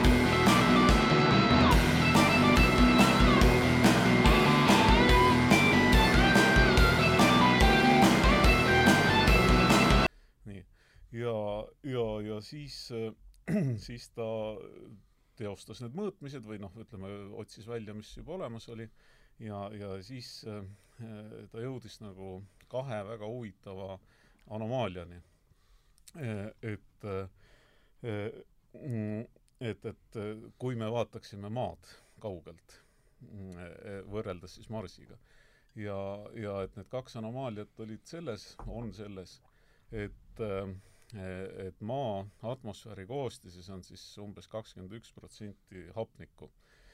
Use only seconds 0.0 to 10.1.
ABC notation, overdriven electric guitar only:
X:1
M:4/4
L:1/8
Q:1/4=143
K:Em
V:1 name="Overdriven electric guitar" clef=bass
[E,,B,,] [E,,B,,] [E,,^C,] [E,,B,,] [E,,B,,] [E,,B,,] [E,,C,] [E,,B,,] | [E,,B,,] [E,,B,,] [E,,^C,] [E,,B,,] [E,,B,,] [E,,B,,] [E,,C,] [E,,B,,] | [E,,B,,] [E,,B,,] [E,,^C,] [E,,B,,] [E,,B,,] [E,,B,,] [E,,C,] [E,,B,,] | [E,,B,,] [E,,B,,] [E,,^C,] [E,,B,,] [E,,B,,] [E,,B,,] [E,,C,] [E,,B,,] |
[E,,B,,] [E,,B,,] [E,,^C,] [E,,B,,] [E,,B,,] [E,,B,,] [E,,C,] [E,,B,,] | [E,,B,,] [E,,B,,] [E,,^C,] [E,,B,,] [E,,B,,] [E,,B,,] [E,,C,] [E,,B,,] |]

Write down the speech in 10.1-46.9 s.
nii. ja, ja, ja siis, siis ta teostas need mõõtmised või noh, ütleme, otsis välja, mis juba olemas oli, ja, ja siis äh, ta jõudis nagu kahe väga huvitava anomaaliani et et, et kui me vaataksime Maad kaugelt, äh, võrreldes siis Marsiga, ja, ja et need kaks anomaaliat olid selles, on selles, et äh, et Maa atmosfääri koostises on siis umbes kakskümmend üks protsenti hapnikku.